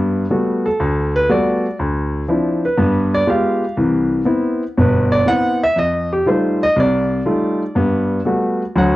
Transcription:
grand piano
Already playing: G2 B3
0.30 G3 A3 B3 F#4
0.66 A4
0.80 D2
1.16 B4
1.29 G3 A3 B3 F#4 D5
1.79 D2
2.28 F3 C4 D4 E4
2.65 B4
2.77 G2 B3
3.14 D5
3.27 G#3 B3 F4 G4 F5
3.77 C2 E3
4.25 B3 C4 E4
4.78 G1 B2 B4
5.12 D5
5.26 B3 C4 E4 F#5
5.64 E5
5.76 F2 D#5
6.13 G4
6.26 G3 A3 D#4 F4 C5
6.63 D#5
6.76 C2 D5
7.26 G3 A3 D#4 F4
7.75 G2 B3
8.25 G3 A3 B3 F#4
8.75 D2 F#3 F#5

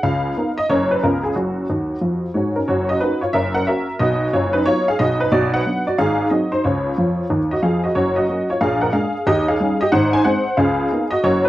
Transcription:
honky-tonk piano
0.03 C#2 C#3 F5
0.37 B3 D#4 A#4
0.58 D#5
0.69 F#1 F#2 A#3 C#4 A#4 C#5
0.91 B4
1.03 C#2 C#3 B3 C#4 F4 A#4
1.23 G#4
1.35 F#1 F#2 F#4
1.70 D#2 D#3
2.01 F2 F3
2.34 G#2 G#3 F#4 C#5
2.56 C#4 A#4
2.68 F#1 F#2 F#4 C#5
2.89 F#4 D#5
3.00 A#3 C#4 D#4 F#4 B4
3.21 F4 C#5
3.33 F#1 F#2 A#4 E5
3.54 A#4 F#5
3.67 A#3 C#4 F#4 A#4 E5
3.99 B1 B2 F#4 D#5
4.33 F#1 F#2 F4 C#5
4.53 D#4 B4
4.66 F#3 B3 D#4 F4 C#5
4.88 G#4 F5
4.99 B1 B2 F#4 D#5
5.20 D#4 B4
5.32 B1 B2 F#4 D5
5.54 B4 F#5
5.66 F#3 B3 D4
5.87 F#4 D5
5.98 G#1 G#2 G#4 F5
6.30 F#3 C4 D#4 F#4 D#5
6.52 D#4 C5
6.64 C#2 C#3 F4 C#5
6.98 F2 F3
7.30 D#2 D#3
7.51 F#4 D#5
7.63 F2 F3 G#4 F5
7.84 F#4 D#5
7.95 F#1 F#2 F#4 C#5
8.16 F#4 D#5
8.29 F#3 A#3 C#4
8.50 F4 C#5
8.61 A#1 A#2 G#4 F5
8.81 A#4 F#5
8.93 G#3 A#3 D4 G#4 F5
9.27 D#2 D#3 G4 D#5
9.48 G#4 F5
9.60 G3 C#4 D#4
9.81 G4 D#5
9.92 G#1 G#2 C5 F#5
10.13 C5 G#5
10.25 G#3 C4 D#4 C5 F#5
10.57 C#2 C#3 G#4 F5
10.91 A#3 B3 D#4
11.11 F#4 D#5
11.24 F#1 F#2 A#3 C#4 F#4 C#5
11.45 B4

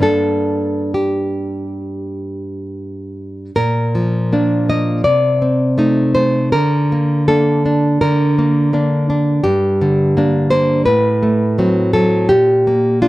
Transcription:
nylon-string guitar
0.00 G2 A#3 D4 A4
0.94 G4
3.56 A#2 A#4
3.95 F3
4.33 A#3 D4
4.69 A#3 D#5
5.04 C3 D5
5.42 C4
5.78 A3 D#4
6.15 A3 C5
6.52 D3 A#4
6.92 A#3
7.28 A#3 D4 A4
7.66 D4
8.01 D3 A#4
8.38 A#3
8.73 A#3 D4
9.10 D4
9.44 G2 G4
9.81 D3
10.17 A#3 D4
10.50 A#3 C5
10.86 A2 B4
11.23 A3
11.59 F#3 C4
11.93 F#3 A4
12.29 A#2 G4
12.67 A#3
13.02 G3 D4 F4

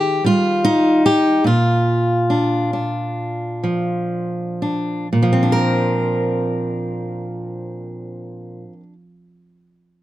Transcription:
steel-string acoustic guitar
Already playing: D#3 G4
0.24 G3 F4
0.65 D#4
1.06 G4
1.44 A#2 F4
2.30 D4
2.73 D4
3.64 F3
4.62 D4
5.13 A#2
5.23 F3
5.33 C4
5.43 D4
5.52 A#4

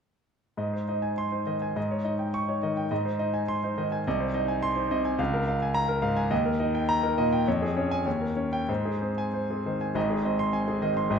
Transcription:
grand piano
0.57 G#2 D#5
0.73 C5
0.88 D#4 D#5
1.02 G#5
1.18 C6
1.32 D#4 C5
1.47 D#3 D#5
1.62 G#5
1.76 G#2 D#5
1.91 C#5
2.04 D#4 D#5
2.19 G5
2.34 C#6
2.48 D#4 C#5
2.63 D#3 D#5
2.77 G5
2.91 G#2 D#5
3.05 C5
3.19 D#4 D#5
3.34 G#5
3.48 C6
3.64 D#4 C5
3.78 D#3 D#5
3.92 G#5
4.07 C2 D#5
4.20 C5
4.34 D#4 D#5
4.48 G#5
4.63 C6
4.76 D#4 C5
4.91 C3 D#5
5.05 G#5
5.18 C#2 F5
5.34 A#4
5.48 F5
5.62 G#5
5.74 A#5
5.89 A#4
6.02 G#2 F5
6.16 G#5
6.31 D#2 D#5
6.46 A#4
6.60 D#4 D#5
6.75 G5
6.89 A#5
7.03 D#4 A#4
7.18 A#2 D#5
7.33 G5
7.47 F2 C#5
7.62 G#4
7.76 C#4 C#5
7.91 G#5
8.06 D#2 C#5
8.21 A#4
8.36 C#4 C#5
8.53 G5
8.69 G#2 C5
8.85 G#4
9.02 C4 C5
9.18 G#5
9.34 C5
9.51 C4 G#4
9.66 D#3 C5
9.81 G#5
9.95 G#1 G#2 D#5
10.10 G#4
10.25 C4 D#5
10.39 C6
10.53 G#5
10.68 C4 G#4
10.82 D#3 D#5
10.97 C6
11.10 G#1 G#2 D#5

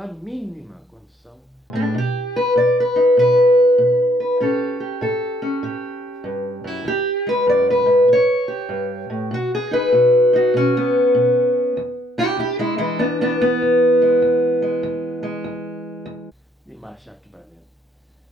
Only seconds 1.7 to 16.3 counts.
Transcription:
steel-string acoustic guitar
Already playing: G#3 G#4
1.73 A2 D4
1.95 B2 G4
2.36 B4
2.56 B2 D5
2.80 B4
2.96 D#4
3.17 B2 B4
3.78 B2
4.20 B4
4.40 A2 C#4 G4 A4
4.80 G4
5.01 A2 A4
5.42 C#4
5.63 A2 G4
6.24 G2
6.64 F#2 E4
6.85 E2 G4
7.27 G#3 B4
7.47 F#2 D5
7.70 B4
7.86 G#2
8.08 A2
8.13 C#5
8.48 G4
8.69 G2
9.10 A2
9.31 B2 F#4
9.55 G#4
9.71 D#4 B4
9.93 B2 F#4
10.33 D#4 F#4
10.54 B2 C#4
10.77 B3
11.15 B2
11.77 E2
12.18 D4 E4 G4
12.37 E2 E4 G4
12.59 G#3 E4
12.78 E3 G#3 E4
12.99 E2 B3 D4
13.21 B3 D4
13.41 B3
13.62 E2
14.02 G#3
14.22 E2
14.62 G#3
14.83 E2
15.23 G#3
15.44 E2
16.06 E2

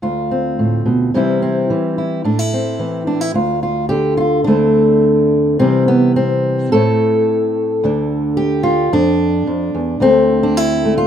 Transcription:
steel-string acoustic guitar
0.02 D2 F4
0.31 C4
0.59 A2
0.86 B2
1.14 C3 E3 G3 C4 E4
1.42 C4
1.70 E3
1.98 E4
2.24 A2 D4
2.39 E4
2.54 C4
2.79 E3
3.07 D4
3.21 E4
3.34 D2 F4
3.63 F4
3.89 D3 G4
4.17 F4
4.44 D2 D3 A3 C4 D4
5.59 C3 E3 G3 C4
5.88 B3
6.16 C4
6.72 A2 A3 C4 E4 A4
7.83 D2 D3 D4
8.37 G4
8.63 F4
8.93 F2 D4
9.47 F2
9.74 E2
10.00 D2 D3 A3 C4
10.43 D4
10.57 E4
10.85 A3
10.98 F4

